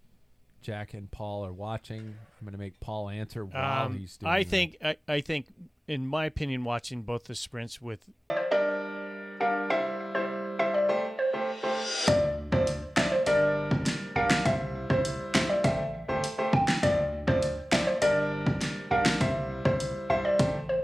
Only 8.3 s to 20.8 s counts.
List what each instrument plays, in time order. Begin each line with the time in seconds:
8.37 synth pluck C5
8.51 grand piano G3 D4 A#4, synth pluck D5
9.40 grand piano G3 D4 A#4, synth pluck F5
9.70 grand piano G3 E4 C5, synth pluck E5
10.14 grand piano G3 E4 C5, synth pluck C5
10.59 grand piano G3 E4 C5, synth pluck E5
10.74 synth pluck D5
10.89 grand piano A3 G4 C5, reverse cymbal
11.19 synth pluck C5
11.33 grand piano A3 G4 C5
11.63 grand piano A3 G4 C5
12.08 sub bass D2, grand piano F3 E4 D5, synth pluck D5, kick, closed hi-hat
12.52 sub bass D2, grand piano F3 E4 D5, synth pluck C5, kick
12.67 closed hi-hat
12.97 sub bass A1, grand piano F3 E4 D5, synth pluck E5, finger snap, snare
13.12 synth pluck C5
13.26 sub bass G1, grand piano G3 D4 A#4, synth pluck D5, closed hi-hat
13.71 kick
13.86 snare, closed hi-hat
14.15 sub bass A#1, grand piano G3 D4 A#4, synth pluck F5
14.30 finger snap, snare
14.45 sub bass C2, grand piano G3 E4 C5, synth pluck E5, kick, closed hi-hat
14.90 sub bass C2, grand piano G3 E4 C5, synth pluck C5, kick
15.05 closed hi-hat
15.34 sub bass A#1, grand piano G3 E4 C5, synth pluck E5, finger snap, snare
15.50 synth pluck D5
15.64 sub bass A1, grand piano A3 G4 C5, synth pluck E5, kick, closed hi-hat
16.08 sub bass G1, grand piano A3 G4 C5
16.24 closed hi-hat
16.38 grand piano A3 G4 C5
16.53 synth pluck G5, kick
16.68 finger snap, snare
16.83 sub bass D2, grand piano F3 E4 D5, synth pluck D5, kick, closed hi-hat
17.27 sub bass D2, grand piano F3 E4 D5, synth pluck C5, kick
17.43 closed hi-hat
17.72 sub bass A1, grand piano F3 E4 D5, synth pluck E5, finger snap, snare
17.87 synth pluck C5
18.02 sub bass G1, grand piano G3 D4 A#4, synth pluck D5, closed hi-hat
18.47 kick
18.61 snare, closed hi-hat
18.91 sub bass A#1, grand piano G3 D4 A#4, synth pluck F5
19.06 finger snap, snare
19.20 sub bass C2, grand piano G3 E4 C5, synth pluck E5, kick, closed hi-hat
19.65 sub bass C2, grand piano G3 E4 C5, synth pluck C5, kick
19.80 closed hi-hat
20.10 sub bass A#1, grand piano G3 E4 C5, synth pluck E5
20.25 synth pluck D5
20.39 sub bass A1, grand piano A3 G4 C5, kick, closed hi-hat
20.69 synth pluck C5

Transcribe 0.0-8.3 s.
Jack and Paul are watching. I'm going to make Paul answer while Um, he's doing. I think I, I think in my opinion, watching both the sprints with